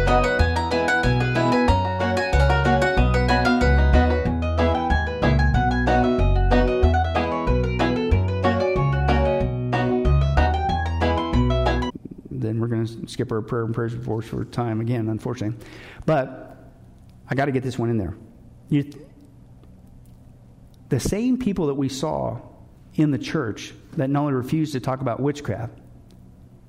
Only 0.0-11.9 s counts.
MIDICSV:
0, 0, Header, 1, 6, 480
1, 0, Start_track
1, 0, Key_signature, 5, "major"
1, 0, Tempo, 321888
1, 588, Time_signature, 4, 2, 24, 8
1, 17753, End_track
2, 0, Start_track
2, 0, Title_t, "Mandolin"
2, 0, Program_c, 0, 25
2, 114, Note_on_c, 0, 75, 96
2, 351, Note_off_c, 0, 75, 0
2, 353, Note_on_c, 0, 78, 100
2, 579, Note_off_c, 0, 78, 0
2, 585, Note_on_c, 0, 80, 90
2, 826, Note_off_c, 0, 80, 0
2, 838, Note_on_c, 0, 82, 102
2, 1058, Note_off_c, 0, 82, 0
2, 1064, Note_on_c, 0, 80, 92
2, 1306, Note_off_c, 0, 80, 0
2, 1312, Note_on_c, 0, 78, 116
2, 1533, Note_off_c, 0, 78, 0
2, 1539, Note_on_c, 0, 80, 110
2, 1783, Note_off_c, 0, 80, 0
2, 1794, Note_on_c, 0, 71, 76
2, 2016, Note_on_c, 0, 76, 82
2, 2019, Note_off_c, 0, 71, 0
2, 2258, Note_off_c, 0, 76, 0
2, 2264, Note_on_c, 0, 80, 93
2, 2494, Note_off_c, 0, 80, 0
2, 2507, Note_on_c, 0, 82, 96
2, 3183, Note_off_c, 0, 82, 0
2, 3233, Note_on_c, 0, 80, 116
2, 3458, Note_off_c, 0, 80, 0
2, 3473, Note_on_c, 0, 78, 98
2, 3710, Note_off_c, 0, 78, 0
2, 3724, Note_on_c, 0, 70, 83
2, 3944, Note_off_c, 0, 70, 0
2, 3951, Note_on_c, 0, 73, 75
2, 4189, Note_off_c, 0, 73, 0
2, 4199, Note_on_c, 0, 78, 113
2, 4421, Note_off_c, 0, 78, 0
2, 4434, Note_on_c, 0, 75, 60
2, 4671, Note_off_c, 0, 75, 0
2, 4680, Note_on_c, 0, 78, 88
2, 4892, Note_off_c, 0, 78, 0
2, 4898, Note_on_c, 0, 80, 97
2, 5138, Note_off_c, 0, 80, 0
2, 5144, Note_on_c, 0, 77, 110
2, 5374, Note_off_c, 0, 77, 0
2, 5381, Note_on_c, 0, 78, 101
2, 6168, Note_off_c, 0, 78, 0
2, 17753, End_track
3, 0, Start_track
3, 0, Title_t, "Mandolin"
3, 0, Program_c, 1, 25
3, 102, Note_on_c, 1, 59, 91
3, 108, Note_on_c, 1, 66, 86
3, 110, Note_on_c, 1, 75, 93
3, 117, Note_on_c, 1, 83, 98
3, 244, Note_off_c, 1, 59, 0
3, 246, Note_off_c, 1, 66, 0
3, 248, Note_off_c, 1, 75, 0
3, 251, Note_off_c, 1, 83, 0
3, 1056, Note_on_c, 1, 59, 88
3, 1062, Note_on_c, 1, 64, 92
3, 1066, Note_on_c, 1, 71, 102
3, 1070, Note_on_c, 1, 80, 105
3, 1200, Note_off_c, 1, 59, 0
3, 1203, Note_off_c, 1, 64, 0
3, 1206, Note_off_c, 1, 71, 0
3, 1207, Note_off_c, 1, 80, 0
3, 2019, Note_on_c, 1, 59, 78
3, 2025, Note_on_c, 1, 64, 84
3, 2030, Note_on_c, 1, 71, 85
3, 2035, Note_on_c, 1, 80, 89
3, 2162, Note_off_c, 1, 59, 0
3, 2165, Note_off_c, 1, 64, 0
3, 2167, Note_off_c, 1, 71, 0
3, 2170, Note_off_c, 1, 80, 0
3, 2983, Note_on_c, 1, 58, 90
3, 2988, Note_on_c, 1, 66, 96
3, 2991, Note_on_c, 1, 73, 105
3, 2997, Note_on_c, 1, 78, 104
3, 3124, Note_off_c, 1, 58, 0
3, 3126, Note_off_c, 1, 66, 0
3, 3128, Note_off_c, 1, 73, 0
3, 3131, Note_off_c, 1, 78, 0
3, 3948, Note_on_c, 1, 58, 77
3, 3955, Note_on_c, 1, 66, 85
3, 3959, Note_on_c, 1, 73, 94
3, 3963, Note_on_c, 1, 78, 110
3, 4086, Note_off_c, 1, 58, 0
3, 4090, Note_off_c, 1, 66, 0
3, 4092, Note_off_c, 1, 73, 0
3, 4094, Note_off_c, 1, 78, 0
3, 4906, Note_on_c, 1, 59, 93
3, 4914, Note_on_c, 1, 66, 99
3, 4916, Note_on_c, 1, 75, 93
3, 4920, Note_on_c, 1, 83, 100
3, 5045, Note_off_c, 1, 59, 0
3, 5049, Note_off_c, 1, 66, 0
3, 5050, Note_off_c, 1, 75, 0
3, 5052, Note_off_c, 1, 83, 0
3, 5865, Note_on_c, 1, 59, 88
3, 5867, Note_on_c, 1, 66, 90
3, 5876, Note_on_c, 1, 75, 94
3, 5878, Note_on_c, 1, 83, 101
3, 6005, Note_off_c, 1, 59, 0
3, 6006, Note_off_c, 1, 66, 0
3, 6010, Note_off_c, 1, 75, 0
3, 6011, Note_off_c, 1, 83, 0
3, 6593, Note_on_c, 1, 75, 87
3, 6818, Note_off_c, 1, 75, 0
3, 6825, Note_on_c, 1, 76, 79
3, 7066, Note_off_c, 1, 76, 0
3, 7076, Note_on_c, 1, 79, 84
3, 7300, Note_off_c, 1, 79, 0
3, 7308, Note_on_c, 1, 80, 101
3, 7548, Note_off_c, 1, 80, 0
3, 7554, Note_on_c, 1, 71, 80
3, 7779, Note_off_c, 1, 71, 0
3, 7786, Note_on_c, 1, 76, 88
3, 8027, Note_off_c, 1, 76, 0
3, 8035, Note_on_c, 1, 80, 113
3, 8259, Note_off_c, 1, 80, 0
3, 8265, Note_on_c, 1, 78, 94
3, 8506, Note_off_c, 1, 78, 0
3, 8513, Note_on_c, 1, 80, 100
3, 8738, Note_off_c, 1, 80, 0
3, 8753, Note_on_c, 1, 78, 96
3, 8990, Note_off_c, 1, 78, 0
3, 9002, Note_on_c, 1, 76, 89
3, 9223, Note_off_c, 1, 76, 0
3, 9229, Note_on_c, 1, 75, 85
3, 9468, Note_off_c, 1, 75, 0
3, 9475, Note_on_c, 1, 66, 64
3, 9699, Note_off_c, 1, 66, 0
3, 9708, Note_on_c, 1, 71, 69
3, 9947, Note_off_c, 1, 71, 0
3, 9953, Note_on_c, 1, 75, 95
3, 10178, Note_off_c, 1, 75, 0
3, 10191, Note_on_c, 1, 76, 94
3, 10336, Note_off_c, 1, 76, 0
3, 10342, Note_on_c, 1, 78, 95
3, 10497, Note_off_c, 1, 78, 0
3, 10503, Note_on_c, 1, 76, 84
3, 10659, Note_off_c, 1, 76, 0
3, 10660, Note_on_c, 1, 75, 95
3, 10903, Note_off_c, 1, 75, 0
3, 10911, Note_on_c, 1, 73, 88
3, 11136, Note_off_c, 1, 73, 0
3, 11142, Note_on_c, 1, 71, 83
3, 11379, Note_off_c, 1, 71, 0
3, 11385, Note_on_c, 1, 70, 96
3, 11612, Note_off_c, 1, 70, 0
3, 11618, Note_on_c, 1, 71, 106
3, 11862, Note_off_c, 1, 71, 0
3, 11868, Note_on_c, 1, 69, 93
3, 12095, Note_off_c, 1, 69, 0
3, 12104, Note_on_c, 1, 70, 78
3, 12341, Note_off_c, 1, 70, 0
3, 12347, Note_on_c, 1, 71, 81
3, 12575, Note_off_c, 1, 71, 0
3, 12583, Note_on_c, 1, 73, 82
3, 12819, Note_off_c, 1, 73, 0
3, 12825, Note_on_c, 1, 74, 100
3, 13053, Note_off_c, 1, 74, 0
3, 13060, Note_on_c, 1, 73, 88
3, 13303, Note_off_c, 1, 73, 0
3, 13308, Note_on_c, 1, 66, 76
3, 13535, Note_off_c, 1, 66, 0
3, 13542, Note_on_c, 1, 70, 72
3, 13784, Note_off_c, 1, 70, 0
3, 13796, Note_on_c, 1, 75, 85
3, 14456, Note_off_c, 1, 75, 0
3, 14985, Note_on_c, 1, 75, 89
3, 15225, Note_off_c, 1, 75, 0
3, 15228, Note_on_c, 1, 76, 99
3, 15455, Note_off_c, 1, 76, 0
3, 15464, Note_on_c, 1, 78, 85
3, 15704, Note_off_c, 1, 78, 0
3, 15712, Note_on_c, 1, 79, 101
3, 15936, Note_off_c, 1, 79, 0
3, 15942, Note_on_c, 1, 80, 98
3, 16182, Note_off_c, 1, 80, 0
3, 16188, Note_on_c, 1, 82, 108
3, 16414, Note_off_c, 1, 82, 0
3, 16420, Note_on_c, 1, 83, 94
3, 16658, Note_off_c, 1, 83, 0
3, 16664, Note_on_c, 1, 84, 104
3, 16892, Note_off_c, 1, 84, 0
3, 16899, Note_on_c, 1, 83, 101
3, 17142, Note_off_c, 1, 83, 0
3, 17149, Note_on_c, 1, 76, 83
3, 17375, Note_off_c, 1, 76, 0
3, 17385, Note_on_c, 1, 80, 92
3, 17620, Note_off_c, 1, 80, 0
3, 17626, Note_on_c, 1, 83, 108
3, 17753, Note_off_c, 1, 83, 0
3, 17753, End_track
4, 0, Start_track
4, 0, Title_t, "Five-string banjo"
4, 0, Program_c, 2, 105
4, 0, Note_on_c, 2, 66, 63
4, 0, Note_on_c, 2, 71, 58
4, 108, Note_on_c, 2, 63, 71
4, 309, Note_off_c, 2, 66, 0
4, 338, Note_off_c, 2, 71, 0
4, 356, Note_on_c, 2, 71, 56
4, 587, Note_off_c, 2, 63, 0
4, 587, Note_off_c, 2, 71, 0
4, 588, Note_on_c, 2, 59, 82
4, 830, Note_on_c, 2, 64, 63
4, 1044, Note_off_c, 2, 59, 0
4, 1062, Note_on_c, 2, 59, 59
4, 1296, Note_off_c, 2, 64, 0
4, 1314, Note_on_c, 2, 64, 63
4, 1527, Note_off_c, 2, 59, 0
4, 1545, Note_on_c, 2, 59, 66
4, 1796, Note_on_c, 2, 68, 57
4, 1979, Note_off_c, 2, 64, 0
4, 2027, Note_on_c, 2, 64, 66
4, 2224, Note_off_c, 2, 59, 0
4, 2277, Note_on_c, 2, 71, 59
4, 2460, Note_off_c, 2, 68, 0
4, 2503, Note_on_c, 2, 61, 85
4, 2506, Note_off_c, 2, 64, 0
4, 2507, Note_off_c, 2, 71, 0
4, 2756, Note_on_c, 2, 66, 56
4, 2967, Note_off_c, 2, 66, 0
4, 2985, Note_on_c, 2, 66, 54
4, 3183, Note_off_c, 2, 61, 0
4, 3221, Note_off_c, 2, 66, 0
4, 3239, Note_on_c, 2, 66, 62
4, 3470, Note_on_c, 2, 59, 64
4, 3572, Note_off_c, 2, 59, 0
4, 3572, Note_on_c, 2, 61, 70
4, 3703, Note_off_c, 2, 66, 0
4, 3721, Note_on_c, 2, 66, 59
4, 3938, Note_off_c, 2, 66, 0
4, 3950, Note_off_c, 2, 61, 0
4, 3956, Note_on_c, 2, 66, 61
4, 4187, Note_off_c, 2, 66, 0
4, 4204, Note_on_c, 2, 66, 58
4, 4431, Note_off_c, 2, 66, 0
4, 4434, Note_on_c, 2, 59, 80
4, 4684, Note_on_c, 2, 71, 58
4, 4911, Note_on_c, 2, 66, 61
4, 5109, Note_off_c, 2, 59, 0
4, 5162, Note_on_c, 2, 59, 73
4, 5344, Note_off_c, 2, 71, 0
4, 5391, Note_on_c, 2, 71, 65
4, 5587, Note_off_c, 2, 66, 0
4, 5640, Note_on_c, 2, 63, 57
4, 5823, Note_off_c, 2, 59, 0
4, 5870, Note_on_c, 2, 66, 66
4, 6067, Note_off_c, 2, 71, 0
4, 6118, Note_on_c, 2, 71, 60
4, 6302, Note_off_c, 2, 63, 0
4, 6348, Note_off_c, 2, 66, 0
4, 6348, Note_off_c, 2, 71, 0
4, 6838, Note_on_c, 2, 59, 67
4, 6846, Note_on_c, 2, 64, 62
4, 6847, Note_on_c, 2, 68, 60
4, 6941, Note_off_c, 2, 59, 0
4, 6944, Note_off_c, 2, 64, 0
4, 6946, Note_off_c, 2, 68, 0
4, 7795, Note_on_c, 2, 59, 74
4, 7804, Note_on_c, 2, 64, 70
4, 7804, Note_on_c, 2, 68, 70
4, 7900, Note_off_c, 2, 59, 0
4, 7903, Note_off_c, 2, 64, 0
4, 7904, Note_off_c, 2, 68, 0
4, 8756, Note_on_c, 2, 59, 65
4, 8763, Note_on_c, 2, 63, 61
4, 8765, Note_on_c, 2, 66, 57
4, 8860, Note_off_c, 2, 59, 0
4, 8863, Note_off_c, 2, 63, 0
4, 8864, Note_off_c, 2, 66, 0
4, 9713, Note_on_c, 2, 59, 75
4, 9724, Note_on_c, 2, 63, 74
4, 9724, Note_on_c, 2, 66, 70
4, 9819, Note_off_c, 2, 59, 0
4, 9822, Note_off_c, 2, 63, 0
4, 9824, Note_off_c, 2, 66, 0
4, 10671, Note_on_c, 2, 59, 63
4, 10678, Note_on_c, 2, 64, 64
4, 10679, Note_on_c, 2, 68, 66
4, 10778, Note_off_c, 2, 59, 0
4, 10779, Note_off_c, 2, 64, 0
4, 10781, Note_off_c, 2, 68, 0
4, 11631, Note_on_c, 2, 59, 81
4, 11639, Note_on_c, 2, 64, 77
4, 11643, Note_on_c, 2, 68, 74
4, 11737, Note_off_c, 2, 59, 0
4, 11739, Note_off_c, 2, 64, 0
4, 11743, Note_off_c, 2, 68, 0
4, 12585, Note_on_c, 2, 61, 61
4, 12595, Note_on_c, 2, 66, 61
4, 12596, Note_off_c, 2, 66, 0
4, 12596, Note_on_c, 2, 66, 67
4, 12626, Note_off_c, 2, 66, 0
4, 12695, Note_off_c, 2, 61, 0
4, 13547, Note_on_c, 2, 61, 78
4, 13554, Note_on_c, 2, 66, 74
4, 13556, Note_off_c, 2, 66, 0
4, 13556, Note_on_c, 2, 66, 73
4, 13655, Note_off_c, 2, 61, 0
4, 13659, Note_off_c, 2, 66, 0
4, 14506, Note_on_c, 2, 59, 65
4, 14514, Note_on_c, 2, 63, 57
4, 14518, Note_on_c, 2, 66, 64
4, 14615, Note_off_c, 2, 59, 0
4, 14617, Note_off_c, 2, 63, 0
4, 14620, Note_off_c, 2, 66, 0
4, 15467, Note_on_c, 2, 59, 75
4, 15479, Note_on_c, 2, 63, 80
4, 15480, Note_on_c, 2, 66, 72
4, 15576, Note_off_c, 2, 59, 0
4, 15578, Note_off_c, 2, 63, 0
4, 15581, Note_off_c, 2, 66, 0
4, 16428, Note_on_c, 2, 59, 65
4, 16432, Note_on_c, 2, 64, 59
4, 16436, Note_on_c, 2, 68, 61
4, 16535, Note_off_c, 2, 59, 0
4, 16537, Note_off_c, 2, 64, 0
4, 16539, Note_off_c, 2, 68, 0
4, 17389, Note_on_c, 2, 59, 76
4, 17396, Note_on_c, 2, 64, 81
4, 17399, Note_on_c, 2, 68, 78
4, 17496, Note_off_c, 2, 59, 0
4, 17497, Note_off_c, 2, 64, 0
4, 17501, Note_off_c, 2, 68, 0
4, 17753, End_track
5, 0, Start_track
5, 0, Title_t, "Steel-string acoustic guitar"
5, 0, Program_c, 3, 25
5, 0, Note_on_c, 3, 42, 88
5, 86, Note_on_c, 3, 54, 93
5, 99, Note_on_c, 3, 59, 86
5, 109, Note_on_c, 3, 63, 97
5, 118, Note_on_c, 3, 66, 100
5, 535, Note_off_c, 3, 42, 0
5, 553, Note_off_c, 3, 54, 0
5, 560, Note_off_c, 3, 59, 0
5, 564, Note_off_c, 3, 63, 0
5, 569, Note_off_c, 3, 66, 0
5, 577, Note_on_c, 3, 40, 86
5, 1051, Note_on_c, 3, 52, 95
5, 1060, Note_on_c, 3, 56, 99
5, 1070, Note_on_c, 3, 59, 88
5, 1078, Note_on_c, 3, 64, 101
5, 1284, Note_off_c, 3, 64, 0
5, 1297, Note_off_c, 3, 52, 0
5, 1301, Note_off_c, 3, 56, 0
5, 1302, Note_on_c, 3, 64, 57
5, 1306, Note_off_c, 3, 59, 0
5, 1495, Note_off_c, 3, 40, 0
5, 1531, Note_off_c, 3, 64, 0
5, 1541, Note_on_c, 3, 47, 101
5, 2006, Note_on_c, 3, 52, 91
5, 2016, Note_on_c, 3, 56, 100
5, 2023, Note_on_c, 3, 59, 106
5, 2034, Note_on_c, 3, 64, 105
5, 2249, Note_off_c, 3, 64, 0
5, 2254, Note_off_c, 3, 52, 0
5, 2259, Note_off_c, 3, 56, 0
5, 2263, Note_off_c, 3, 59, 0
5, 2267, Note_on_c, 3, 64, 59
5, 2294, Note_on_c, 3, 59, 46
5, 2457, Note_off_c, 3, 47, 0
5, 2493, Note_off_c, 3, 64, 0
5, 2500, Note_on_c, 3, 42, 86
5, 2507, Note_off_c, 3, 59, 0
5, 2972, Note_on_c, 3, 54, 86
5, 2983, Note_on_c, 3, 58, 89
5, 2993, Note_on_c, 3, 61, 93
5, 3001, Note_on_c, 3, 66, 102
5, 3209, Note_off_c, 3, 66, 0
5, 3217, Note_off_c, 3, 54, 0
5, 3223, Note_off_c, 3, 58, 0
5, 3227, Note_on_c, 3, 66, 51
5, 3228, Note_off_c, 3, 61, 0
5, 3253, Note_on_c, 3, 61, 48
5, 3416, Note_off_c, 3, 42, 0
5, 3453, Note_off_c, 3, 66, 0
5, 3466, Note_off_c, 3, 61, 0
5, 3466, Note_on_c, 3, 49, 94
5, 3935, Note_on_c, 3, 54, 91
5, 3951, Note_on_c, 3, 58, 87
5, 3960, Note_on_c, 3, 61, 99
5, 3967, Note_on_c, 3, 66, 98
5, 4173, Note_off_c, 3, 66, 0
5, 4179, Note_off_c, 3, 54, 0
5, 4187, Note_off_c, 3, 58, 0
5, 4191, Note_off_c, 3, 61, 0
5, 4191, Note_on_c, 3, 66, 69
5, 4215, Note_on_c, 3, 61, 53
5, 4380, Note_off_c, 3, 49, 0
5, 4415, Note_off_c, 3, 66, 0
5, 4427, Note_off_c, 3, 61, 0
5, 4432, Note_on_c, 3, 47, 85
5, 4899, Note_on_c, 3, 54, 92
5, 4911, Note_on_c, 3, 59, 90
5, 4921, Note_on_c, 3, 63, 83
5, 4927, Note_on_c, 3, 66, 107
5, 5130, Note_off_c, 3, 66, 0
5, 5141, Note_off_c, 3, 54, 0
5, 5147, Note_off_c, 3, 59, 0
5, 5148, Note_on_c, 3, 66, 58
5, 5152, Note_off_c, 3, 63, 0
5, 5179, Note_on_c, 3, 63, 48
5, 5343, Note_off_c, 3, 47, 0
5, 5373, Note_off_c, 3, 66, 0
5, 5389, Note_off_c, 3, 63, 0
5, 5391, Note_on_c, 3, 42, 95
5, 5856, Note_on_c, 3, 54, 88
5, 5867, Note_on_c, 3, 59, 95
5, 5877, Note_on_c, 3, 63, 94
5, 5887, Note_on_c, 3, 66, 94
5, 6094, Note_off_c, 3, 66, 0
5, 6099, Note_off_c, 3, 54, 0
5, 6105, Note_off_c, 3, 59, 0
5, 6110, Note_off_c, 3, 63, 0
5, 6112, Note_on_c, 3, 66, 62
5, 6141, Note_on_c, 3, 63, 50
5, 6302, Note_off_c, 3, 42, 0
5, 6336, Note_off_c, 3, 66, 0
5, 6348, Note_on_c, 3, 40, 87
5, 6350, Note_off_c, 3, 63, 0
5, 6822, Note_on_c, 3, 52, 93
5, 6831, Note_on_c, 3, 56, 88
5, 6842, Note_on_c, 3, 59, 96
5, 6847, Note_on_c, 3, 64, 94
5, 7060, Note_off_c, 3, 64, 0
5, 7062, Note_off_c, 3, 52, 0
5, 7067, Note_off_c, 3, 56, 0
5, 7072, Note_off_c, 3, 59, 0
5, 7078, Note_on_c, 3, 64, 52
5, 7106, Note_on_c, 3, 59, 47
5, 7260, Note_off_c, 3, 40, 0
5, 7298, Note_off_c, 3, 64, 0
5, 7309, Note_on_c, 3, 44, 95
5, 7312, Note_off_c, 3, 59, 0
5, 7764, Note_off_c, 3, 44, 0
5, 7792, Note_on_c, 3, 46, 90
5, 8245, Note_off_c, 3, 46, 0
5, 8275, Note_on_c, 3, 47, 88
5, 8741, Note_on_c, 3, 54, 85
5, 8752, Note_on_c, 3, 59, 91
5, 8761, Note_on_c, 3, 63, 101
5, 8771, Note_on_c, 3, 66, 103
5, 8965, Note_off_c, 3, 66, 0
5, 8982, Note_off_c, 3, 54, 0
5, 8983, Note_on_c, 3, 66, 56
5, 8987, Note_off_c, 3, 59, 0
5, 8992, Note_off_c, 3, 63, 0
5, 9013, Note_on_c, 3, 63, 48
5, 9184, Note_off_c, 3, 47, 0
5, 9211, Note_off_c, 3, 66, 0
5, 9226, Note_off_c, 3, 63, 0
5, 9226, Note_on_c, 3, 42, 96
5, 9698, Note_on_c, 3, 54, 94
5, 9705, Note_on_c, 3, 59, 96
5, 9715, Note_on_c, 3, 63, 97
5, 9724, Note_on_c, 3, 66, 101
5, 10139, Note_off_c, 3, 42, 0
5, 10159, Note_off_c, 3, 54, 0
5, 10161, Note_off_c, 3, 59, 0
5, 10167, Note_off_c, 3, 63, 0
5, 10171, Note_off_c, 3, 66, 0
5, 10181, Note_on_c, 3, 40, 96
5, 10653, Note_on_c, 3, 52, 88
5, 10663, Note_on_c, 3, 56, 95
5, 10674, Note_on_c, 3, 59, 92
5, 10680, Note_on_c, 3, 64, 99
5, 11096, Note_off_c, 3, 40, 0
5, 11116, Note_off_c, 3, 52, 0
5, 11121, Note_off_c, 3, 56, 0
5, 11126, Note_off_c, 3, 59, 0
5, 11129, Note_off_c, 3, 64, 0
5, 11139, Note_on_c, 3, 47, 94
5, 11620, Note_on_c, 3, 40, 100
5, 12055, Note_off_c, 3, 47, 0
5, 12079, Note_off_c, 3, 40, 0
5, 12099, Note_on_c, 3, 42, 96
5, 12564, Note_on_c, 3, 54, 91
5, 12578, Note_on_c, 3, 58, 97
5, 12589, Note_on_c, 3, 61, 87
5, 12594, Note_on_c, 3, 66, 107
5, 12800, Note_off_c, 3, 66, 0
5, 12812, Note_off_c, 3, 54, 0
5, 12818, Note_on_c, 3, 66, 57
5, 12819, Note_off_c, 3, 58, 0
5, 12825, Note_off_c, 3, 61, 0
5, 12845, Note_on_c, 3, 61, 46
5, 13015, Note_off_c, 3, 42, 0
5, 13047, Note_off_c, 3, 66, 0
5, 13061, Note_off_c, 3, 61, 0
5, 13061, Note_on_c, 3, 49, 92
5, 13536, Note_on_c, 3, 54, 100
5, 13550, Note_on_c, 3, 58, 86
5, 13557, Note_on_c, 3, 61, 101
5, 13566, Note_on_c, 3, 66, 103
5, 13976, Note_off_c, 3, 49, 0
5, 13997, Note_off_c, 3, 54, 0
5, 14004, Note_off_c, 3, 58, 0
5, 14007, Note_off_c, 3, 61, 0
5, 14012, Note_off_c, 3, 66, 0
5, 14024, Note_on_c, 3, 47, 86
5, 14498, Note_on_c, 3, 54, 93
5, 14506, Note_on_c, 3, 59, 88
5, 14518, Note_on_c, 3, 63, 96
5, 14527, Note_on_c, 3, 66, 98
5, 14729, Note_off_c, 3, 66, 0
5, 14739, Note_off_c, 3, 54, 0
5, 14743, Note_off_c, 3, 59, 0
5, 14747, Note_on_c, 3, 66, 52
5, 14749, Note_off_c, 3, 63, 0
5, 14774, Note_on_c, 3, 63, 50
5, 14937, Note_off_c, 3, 47, 0
5, 14972, Note_off_c, 3, 66, 0
5, 14985, Note_off_c, 3, 63, 0
5, 14985, Note_on_c, 3, 44, 94
5, 15441, Note_off_c, 3, 44, 0
5, 15462, Note_on_c, 3, 42, 99
5, 15920, Note_off_c, 3, 42, 0
5, 15943, Note_on_c, 3, 40, 79
5, 16409, Note_on_c, 3, 52, 86
5, 16419, Note_on_c, 3, 56, 105
5, 16427, Note_on_c, 3, 59, 95
5, 16439, Note_on_c, 3, 64, 97
5, 16638, Note_off_c, 3, 64, 0
5, 16654, Note_off_c, 3, 52, 0
5, 16656, Note_on_c, 3, 64, 56
5, 16659, Note_off_c, 3, 56, 0
5, 16664, Note_off_c, 3, 59, 0
5, 16685, Note_on_c, 3, 59, 45
5, 16857, Note_off_c, 3, 40, 0
5, 16886, Note_off_c, 3, 64, 0
5, 16901, Note_off_c, 3, 59, 0
5, 16901, Note_on_c, 3, 47, 104
5, 17379, Note_on_c, 3, 40, 89
5, 17753, Note_off_c, 3, 40, 0
5, 17753, Note_off_c, 3, 47, 0
5, 17753, End_track
6, 0, Start_track
6, 0, Title_t, "Upright bass"
6, 0, Program_c, 4, 32
6, 0, Note_on_c, 4, 30, 86
6, 296, Note_off_c, 4, 30, 0
6, 583, Note_on_c, 4, 40, 99
6, 1255, Note_off_c, 4, 40, 0
6, 1544, Note_on_c, 4, 35, 86
6, 2215, Note_off_c, 4, 35, 0
6, 2509, Note_on_c, 4, 42, 94
6, 3179, Note_off_c, 4, 42, 0
6, 3468, Note_on_c, 4, 37, 83
6, 4138, Note_off_c, 4, 37, 0
6, 4426, Note_on_c, 4, 35, 97
6, 5097, Note_off_c, 4, 35, 0
6, 5386, Note_on_c, 4, 37, 81
6, 5794, Note_off_c, 4, 37, 0
6, 5859, Note_on_c, 4, 39, 84
6, 6270, Note_off_c, 4, 39, 0
6, 6342, Note_on_c, 4, 40, 106
6, 7014, Note_off_c, 4, 40, 0
6, 7306, Note_on_c, 4, 39, 85
6, 7714, Note_off_c, 4, 39, 0
6, 7781, Note_on_c, 4, 37, 86
6, 8191, Note_off_c, 4, 37, 0
6, 8260, Note_on_c, 4, 35, 94
6, 8932, Note_off_c, 4, 35, 0
6, 9220, Note_on_c, 4, 30, 84
6, 9892, Note_off_c, 4, 30, 0
6, 10178, Note_on_c, 4, 40, 100
6, 10851, Note_off_c, 4, 40, 0
6, 11135, Note_on_c, 4, 35, 91
6, 11809, Note_off_c, 4, 35, 0
6, 12097, Note_on_c, 4, 42, 102
6, 12770, Note_off_c, 4, 42, 0
6, 13057, Note_on_c, 4, 37, 84
6, 13730, Note_off_c, 4, 37, 0
6, 14022, Note_on_c, 4, 35, 91
6, 14693, Note_off_c, 4, 35, 0
6, 14982, Note_on_c, 4, 37, 86
6, 15390, Note_off_c, 4, 37, 0
6, 15458, Note_on_c, 4, 39, 81
6, 15868, Note_off_c, 4, 39, 0
6, 15936, Note_on_c, 4, 40, 97
6, 16609, Note_off_c, 4, 40, 0
6, 16891, Note_on_c, 4, 35, 89
6, 17566, Note_off_c, 4, 35, 0
6, 17753, End_track
0, 0, End_of_file